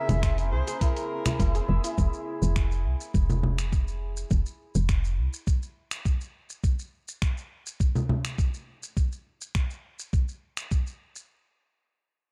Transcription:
Already playing: synth drone C#3 A#3 C4 E4 G#4, santur G#4 A#4 C5, kamancheh E5
0.09 fm bass F1, santur E4, closed hi-hat, low conga, shaker
0.23 santur C5, finger snap, kick, closed hi-hat, shaker
0.38 closed hi-hat, shaker
0.52 fm bass C2, santur G#4, kamancheh C5
0.67 santur G#4, closed hi-hat, shaker
0.81 santur E4, kamancheh A#4, kick, closed hi-hat, shaker
0.97 closed hi-hat, shaker
1.26 santur E4, finger snap, closed hi-hat, low conga, shaker
1.40 fm bass F1, santur E4, kick, closed hi-hat, shaker
1.55 santur G#4, closed hi-hat, shaker
1.68 fm bass F1, santur E5
1.84 santur E4, closed hi-hat, shaker
1.98 fm bass F1, kick, shaker
2.13 shaker
2.42 fm bass F1, shaker
2.56 finger snap, kick, shaker
2.71 shaker
2.85 fm bass C2
3.01 shaker
3.14 fm bass F1, kick, shaker
3.30 low conga, shaker
3.43 low conga
3.59 finger snap, shaker
3.73 kick, shaker
3.88 shaker
4.17 shaker
4.31 fm bass F1, kick, shaker
4.46 shaker
4.75 fm bass F1, shaker
4.89 finger snap, kick, shaker
5.04 shaker
5.18 fm bass C2
5.33 shaker
5.47 kick, shaker
5.63 shaker
5.91 finger snap, shaker
6.05 kick, shaker
6.21 shaker
6.50 shaker
6.64 kick, shaker
6.79 shaker
7.08 shaker
7.22 finger snap, kick, shaker
7.38 shaker
7.66 shaker
7.80 kick, shaker
7.95 low conga, shaker
8.09 low conga
8.25 finger snap, shaker
8.38 kick, shaker
8.54 shaker
8.83 shaker
8.97 kick, shaker
9.12 shaker
9.41 shaker
9.55 finger snap, kick, shaker
9.70 shaker
9.99 shaker
10.13 kick, shaker
10.28 shaker
10.57 finger snap, shaker
10.71 kick, shaker
10.87 shaker
11.16 shaker

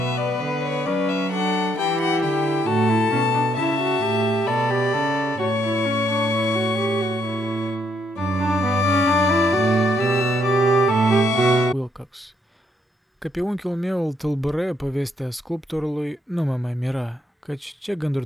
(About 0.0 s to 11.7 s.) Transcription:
Already playing: cello B2, viola B3, violin B4 E5
0.17 violin D5
0.40 cello D3, violin B4
0.63 violin C#5
0.86 cello F#3, viola C#4, violin B4 D5
1.09 violin E5
1.31 viola D4, violin A4 F#5
1.76 cello E3, viola E4, violin G4 G5
2.01 violin F#5
2.22 cello D3, violin G5
2.67 cello A2, viola F#4, violin A4 A5
2.89 viola E4
3.12 cello B2, viola C#4
3.34 viola D4
3.56 cello C#3, viola E4, violin E5 A5
3.80 viola F#4
4.02 cello A2, viola G4
4.47 cello B2, viola A4, violin D5 B5
4.70 viola G4
4.93 cello C#3, viola A4
5.39 cello A2, viola F#4, violin C#5 C#6
5.62 viola E4
5.85 viola C#4
6.08 viola D4
6.33 viola E4
6.55 viola F#4
6.78 viola G4
7.01 viola F#4
7.24 viola E4
8.17 cello F#2, viola D4, violin D5 D6
8.39 viola D4
8.63 cello G2, viola B3
8.85 viola C#4
9.07 cello F#2, viola D4
9.30 viola E4
9.53 cello A2, viola F#4
9.98 cello B2, viola G4, violin E6
10.20 viola F#4
10.43 viola G4, violin D6
10.88 cello A2, viola A4, violin E5 C#6
11.11 viola G4
11.34 cello B2, viola F#4

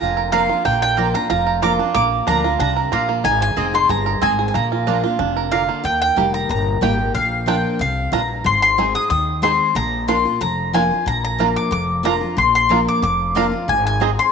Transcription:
Already playing: five-string banjo A#3 D4
0.00 upright bass F1, steel-string acoustic guitar F2, five-string banjo F4, mandolin A#5
0.17 five-string banjo A#4
0.32 steel-string acoustic guitar F3 A#3 D4 F4, mandolin A#3 F4 D5 F5 A#5, five-string banjo A#3
0.49 steel-string acoustic guitar D4 F4, five-string banjo F4
0.65 upright bass A#1, steel-string acoustic guitar A#2, five-string banjo A#3, mandolin G5
0.82 five-string banjo D4, mandolin G5
0.97 steel-string acoustic guitar F3 A#3 D4 F4, mandolin A#3 F4 D5 A#5, five-string banjo F4
1.14 steel-string acoustic guitar D4 F4, five-string banjo A#4, mandolin A#5
1.30 upright bass F1, steel-string acoustic guitar F2, five-string banjo F4, mandolin A#5
1.47 five-string banjo A#4
1.62 steel-string acoustic guitar F3 A#3 D4 F4, mandolin A#3 F4 D5 A#5 D6, five-string banjo F4
1.79 five-string banjo D4, steel-string acoustic guitar D4 F4
1.94 upright bass A#1, steel-string acoustic guitar A#2, five-string banjo A#3, mandolin D6
2.27 upright bass D2, steel-string acoustic guitar F3 A#3 D4 F4, mandolin A#3 F4 D5 A#5, five-string banjo D4
2.44 steel-string acoustic guitar D4 F4, five-string banjo F4
2.59 upright bass C2, steel-string acoustic guitar C3, five-string banjo D4, mandolin A#5
2.76 five-string banjo A#4
2.92 upright bass A#1, steel-string acoustic guitar A#2, mandolin A#3 F4 D5 F5 A#5, five-string banjo F4
3.09 five-string banjo A#3
3.24 upright bass G#1, steel-string acoustic guitar G#2, five-string banjo D#4, mandolin G#5
3.41 five-string banjo G#4, mandolin G#5
3.56 upright bass F1, steel-string acoustic guitar G#3 C4 D#4 G#4, mandolin C4 G#4 D#5 G#5, five-string banjo C4
3.74 five-string banjo D#4, steel-string acoustic guitar D#4 G#4, mandolin C6
3.89 upright bass G1, steel-string acoustic guitar G2, five-string banjo G#4, mandolin A#5
4.06 five-string banjo A#4
4.21 upright bass G#1, steel-string acoustic guitar G#2, mandolin C4 G#4 D#5 G#5, five-string banjo C4
4.39 five-string banjo G#4
4.48 mandolin G#5
4.54 upright bass A#1, steel-string acoustic guitar A#2, five-string banjo A#3, mandolin A#5
4.72 five-string banjo F4
4.86 steel-string acoustic guitar F3 A#3 D4 F4, mandolin A#3 F4 D5 A#5, five-string banjo D4
5.04 steel-string acoustic guitar D4 F4, five-string banjo F4
5.19 upright bass F1, steel-string acoustic guitar C3, five-string banjo D4
5.37 five-string banjo A#4
5.51 steel-string acoustic guitar D3, mandolin A#3 F4 D5 F5 A#5, five-string banjo F4
5.69 five-string banjo A#3
5.84 upright bass D#2, steel-string acoustic guitar D#3, mandolin G5
6.02 mandolin G5
6.16 upright bass F1, steel-string acoustic guitar G3 A#3 D#4 G4, five-string banjo A#3 D#4 G4
6.34 mandolin A#5
6.49 upright bass G1, steel-string acoustic guitar A#2, mandolin A#5
6.81 upright bass G#1, steel-string acoustic guitar G3 A#3 D#4 G4, five-string banjo A#3 D#4 G4, mandolin G5
6.99 steel-string acoustic guitar D#4 G4
7.14 upright bass A#1, steel-string acoustic guitar A#2, mandolin F5
7.46 steel-string acoustic guitar F3 A#3 D4 F4, five-string banjo A#3 D4 F4, mandolin G5
7.79 upright bass C2, steel-string acoustic guitar C3, mandolin F5
8.12 upright bass A#1, steel-string acoustic guitar G2, five-string banjo A#3 D4 F4, mandolin A#5
8.44 upright bass G#1, steel-string acoustic guitar G#2, mandolin C6
8.62 mandolin C6
8.78 steel-string acoustic guitar G#3 C4 D#4 G#4, five-string banjo C4 D#4 G#4
8.95 steel-string acoustic guitar D#4 G#4, mandolin D#6
9.10 upright bass D#2, steel-string acoustic guitar D#3, mandolin D#6
9.42 steel-string acoustic guitar G#3 C4 D#4 G#4, five-string banjo C4 D#4 G#4, mandolin C6
9.75 upright bass A#1, steel-string acoustic guitar A#2, mandolin A#5
10.08 steel-string acoustic guitar F3 A#3 D4 F4, five-string banjo A#3 D4 F4, mandolin C6
10.25 steel-string acoustic guitar D4 F4
10.41 upright bass F1, steel-string acoustic guitar F2, mandolin A#5
10.73 steel-string acoustic guitar F3 A#3 D4 F4, five-string banjo A#3 D4 F4, mandolin G#5
10.91 steel-string acoustic guitar D4 F4
11.06 upright bass A#1, steel-string acoustic guitar A#2, mandolin A#5
11.25 mandolin A#5
11.38 steel-string acoustic guitar F3 A#3 D4 F4, mandolin A#3 F4 D5 A#5, five-string banjo A#3 D4 F4
11.56 mandolin D6
11.71 upright bass F1, steel-string acoustic guitar F2, mandolin D6
12.03 steel-string acoustic guitar F3 A#3 D4 F4, mandolin A#3 F4 D5 A#5, five-string banjo A#3 D4 F4
12.21 steel-string acoustic guitar D4 F4
12.37 upright bass A#1, steel-string acoustic guitar A#2, mandolin C6
12.55 mandolin C6
12.69 steel-string acoustic guitar F3 A#3 D4 F4, mandolin A#3 F4 D5 A#5, five-string banjo A#3 D4 F4
12.88 mandolin D6
13.02 upright bass F1, steel-string acoustic guitar F2, mandolin D6
13.35 steel-string acoustic guitar F3 A#3 D4 F4, mandolin A#3 F4 D5 F5 A#5, five-string banjo A#3 D4 F4
13.52 steel-string acoustic guitar D4 F4
13.68 upright bass G#1, steel-string acoustic guitar G#2, mandolin G#5
13.87 mandolin G#5
14.00 steel-string acoustic guitar G#3 C4 D#4 G#4, mandolin C4 G#4 D#5 G#5, five-string banjo C4 D#4 G#4
14.19 mandolin C6

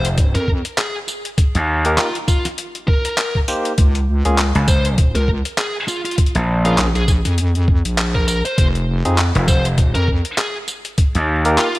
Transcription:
Already playing: slap bass F1
0.05 closed hi-hat
0.18 kick, closed hi-hat
0.35 wobble bass F2, lead electric guitar A#4, snare, closed hi-hat
0.48 kick
0.65 closed hi-hat
0.78 lead electric guitar G#4, clap, closed hi-hat
1.08 tambourine
1.25 closed hi-hat
1.38 kick, closed hi-hat
1.55 slap bass D#2, closed hi-hat
1.85 tine electric piano A#3 D#4 G4 A#4, closed hi-hat
1.98 lead electric guitar F4, clap, closed hi-hat
2.15 closed hi-hat
2.28 lead electric guitar F4, kick, tambourine
2.45 snare, closed hi-hat
2.58 closed hi-hat
2.75 closed hi-hat
2.88 lead electric guitar A#4, kick
3.05 closed hi-hat
3.18 clap, closed hi-hat
3.35 kick
3.48 tine electric piano A#3 D#4 G4 C5, tambourine
3.65 closed hi-hat
3.78 wobble bass C#2, kick, closed hi-hat
3.95 closed hi-hat
4.25 wobble bass C#2, tine electric piano A#3 C#4 F4 G#4, closed hi-hat
4.38 clap, closed hi-hat
4.55 slap bass C#2, closed hi-hat
4.68 lead electric guitar C5, kick, tambourine
4.85 closed hi-hat
4.98 kick, closed hi-hat
5.15 wobble bass C#2, lead electric guitar A#4, snare, closed hi-hat
5.28 kick
5.45 closed hi-hat
5.58 lead electric guitar G#4, clap, closed hi-hat
5.88 lead electric guitar F4, tambourine
6.05 lead electric guitar F4, closed hi-hat
6.11 closed hi-hat
6.18 kick, closed hi-hat
6.26 closed hi-hat
6.35 slap bass A#1, closed hi-hat
6.65 tine electric piano A#3 C#4 F4 G#4, lead electric guitar F4, closed hi-hat
6.78 wobble bass A#1, clap, closed hi-hat
6.95 lead electric guitar G#4, closed hi-hat
7.08 kick, tambourine
7.25 wobble bass F2, snare, closed hi-hat
7.38 closed hi-hat
7.55 closed hi-hat
7.68 kick
7.85 wobble bass A#1, closed hi-hat
7.98 clap, closed hi-hat
8.15 lead electric guitar A#4, kick
8.28 lead electric guitar A#4, tambourine
8.45 lead electric guitar C5, closed hi-hat
8.58 wobble bass F1, kick, closed hi-hat
8.75 closed hi-hat
9.05 wobble bass F2, tine electric piano C4 D#4 F4 G#4, closed hi-hat
9.18 clap, closed hi-hat
9.35 slap bass F1, closed hi-hat
9.48 lead electric guitar C5, kick, tambourine
9.65 closed hi-hat
9.78 kick, closed hi-hat
9.95 wobble bass F2, lead electric guitar A#4, snare, closed hi-hat
10.08 kick
10.25 closed hi-hat
10.38 lead electric guitar G#4, clap, closed hi-hat
10.68 tambourine
10.85 closed hi-hat
10.98 kick, closed hi-hat
11.15 slap bass D#2, closed hi-hat
11.45 tine electric piano A#3 D#4 G4 A#4, closed hi-hat
11.58 lead electric guitar F4, clap, closed hi-hat
11.75 closed hi-hat

